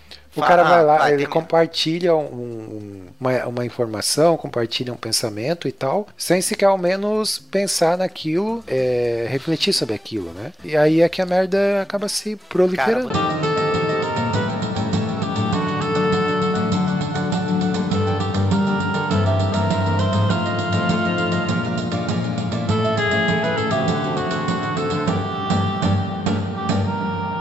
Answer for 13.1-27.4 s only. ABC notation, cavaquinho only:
X:1
M:4/4
L:1/16
Q:1/4=101
K:Gm
V:1 name="Cavaquinho"
[EGce] [Gce] z [Gce] [EGce] [Gce]2 [Gce] [GA^cg] [Acg] z [Acg] [GAcg]2 [GAcg] [Acg] | [DAd^f] [Adf] z [Adf] [DAdf] [Adf]2 [Adf] [DAdf] [Adf] z [Adf] [DAdf]2 [DAdf] [Adf] | [DBdg] [Bdg] z [Bdg] [DBdg] [Bdg]2 [Bdg] [=EBc=e] [Bce] z [Bce] [EBce]2 [EBce] [Bce] | [FAce] [Ace] z [Ace] [FAce] [Ace]2 [Ace] [_ABdf] [Bdf] z [Bdf] [ABdf]2 [ABdf] [Bdf] |
[=EA^c=e] [Ace] z [Ace] [EAce] [Ace]2 [Ace] [DA=c^f] [Acf] z [Acf] [DAcf]2 [DAcf] [Acf] | [Bdg] z2 [Bdg] z [Bdg] z2 [Bdg] z2 [Bdg] z4 |]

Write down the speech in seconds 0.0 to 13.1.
O Fa- cara vai lá, ele termina. compartilha um- um- uma, uma informação, compartilha um pensamento e tal, sem sequer ao menos pensar naquilo, é, refletir sobre aquilo, né? E aí é que a merda acaba se Cara, proliferando.